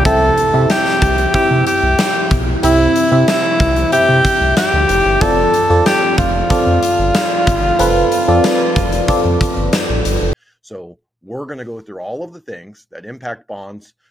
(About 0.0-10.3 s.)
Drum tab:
HH |x-x-x-xxx-x-x-x-|x-x-x-xxx-x-x-x-|x-x-x-x-x-x-x-x-|x-x-x-xxx-x-x-x-|
SD |----o-------o---|----o-------o---|----o-------o---|----o-------o---|
BD |o-----o-o-----o-|------o---o-----|o-----o-o-----o-|------o-o-o-----|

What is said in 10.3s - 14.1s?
So we're going to go through all of the things that impact bonds,